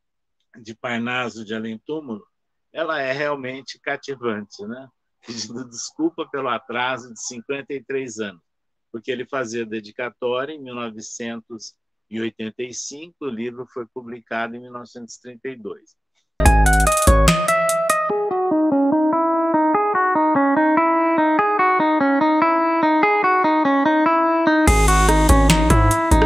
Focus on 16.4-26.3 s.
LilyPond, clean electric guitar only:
\new Staff \with { instrumentName = "Clean electric guitar" } { \time 4/4 \key e \lydian \tempo 4 = 146 gis''8 fis''8 dis''8 cis''8 dis''8 e''4 dis''8 | gis'8 fis'8 dis'8 cis'8 dis'8 e'4 dis'8 | gis'8 fis'8 dis'8 cis'8 dis'8 e'4 dis'8 | gis'8 fis'8 dis'8 cis'8 dis'8 e'4 dis'8 |
gis'8 fis'8 dis'8 cis'8 dis'8 e'4 dis'8 | gis'8 fis'8 dis'8 cis'8 dis'8 e'4 dis'8 | }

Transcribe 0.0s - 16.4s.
de Parnaso de Além Túmulo, ela é realmente cativante, né? Pedindo desculpa pelo atraso de 53 anos, porque ele fazia dedicatória em 1985, o livro foi publicado em 1932.